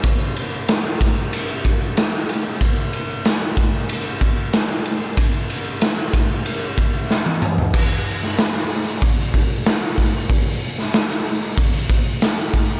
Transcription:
\new DrumStaff \with { instrumentName = "Drums" } \drummode { \time 4/4 \tempo 4 = 94 <bd cymr>8 cymr8 <cymr sn>8 <bd cymr>8 cymr8 <bd cymr>8 <cymr sn>8 cymr8 | <bd cymr>8 cymr8 <cymr sn>8 <bd cymr>8 cymr8 <bd cymr>8 <cymr sn>8 cymr8 | <bd cymr>8 cymr8 <cymr sn>8 <bd cymr>8 cymr8 <bd cymr>8 sn16 tommh16 toml16 tomfh16 | <cymc bd>8 hho16 sn16 <hho sn>16 sn16 hho8 <hho bd>8 <hho bd>8 <hho sn>8 <hho bd>8 |
<hho bd>8 hho16 sn16 <hho sn>16 sn16 hho8 <hho bd>8 <hho bd>8 <hho sn>8 <hho bd>8 | }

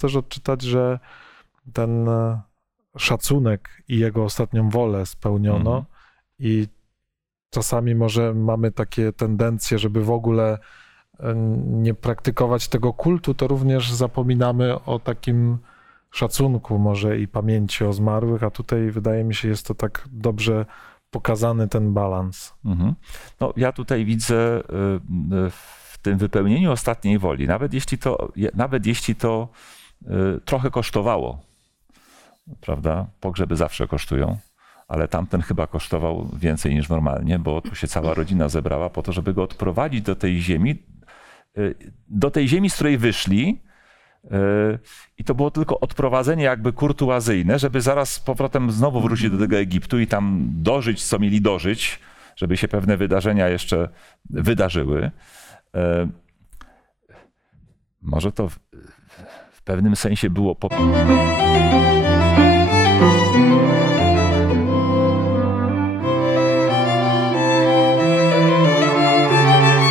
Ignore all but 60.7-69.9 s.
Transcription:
<<
  \new Staff \with { instrumentName = "Violin" } { \time 2/4 \key c \major \tempo 4 = 92 c''16 d''16 e''8 g''16 f''16 g''8 | d''16 e''16 f''8 a''16 g''16 b''8 | b'16 c''16 d''8 f''16 e''16 d''16 b'16 | c''4 r4 |
c''16 d''16 e''8 g''16 f''16 g''8 | a''8 g''8 e''8 d''16 c''16 | d''16 e''16 f''8 a''16 g''16 a''16 cis'''16 | }
  \new Staff \with { instrumentName = "Violin" } { \time 2/4 \key c \major c'16 d'16 e'8 g'16 f'16 g'8 | d'16 e'16 f'8 a'16 g'16 b'8 | b16 c'16 d'8 f'16 e'16 d'16 b16 | c'4 r4 |
c''4 d''4 | c''4 c''8 b'8 | a'4 a'4 | }
  \new Staff \with { instrumentName = "Viola" } { \time 2/4 \key c \major r8 c'16 r8. c'16 r16 | r8 d'16 r8. f16 r16 | e4 d4 | e4 b8 d'8 |
e'4 f'4 | e'4 e'4 | f'4 g'4 | }
  \new Staff \with { instrumentName = "Cello" } { \clef bass \time 2/4 \key c \major e,4 e,4 | f,4 g,4 | c4 f,4 | g,4. r8 |
c4 b,4 | c4 e4 | d4 cis4 | }
>>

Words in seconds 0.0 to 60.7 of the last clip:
też odczytać, że ten e, szacunek i jego ostatnią wolę spełniono Mhm. i czasami może mamy takie tendencje, żeby w ogóle e, nie praktykować tego kultu, to również zapominamy o takim szacunku może i pamięci o zmarłych, a tutaj wydaje mi się jest to tak dobrze pokazany ten balans. Mhm. No, ja tutaj widzę y, y, w tym wypełnieniu ostatniej woli, nawet jeśli to, nawet jeśli to y, trochę kosztowało, prawda? Pogrzeby zawsze kosztują, ale tamten chyba kosztował więcej niż normalnie, bo tu się cała rodzina zebrała po to, żeby go odprowadzić do tej ziemi, do tej ziemi, z której wyszli. I to było tylko odprowadzenie jakby kurtuazyjne, żeby zaraz z powrotem znowu wrócić do tego Egiptu i tam dożyć, co mieli dożyć, żeby się pewne wydarzenia jeszcze wydarzyły. E, Może to w pewnym sensie było po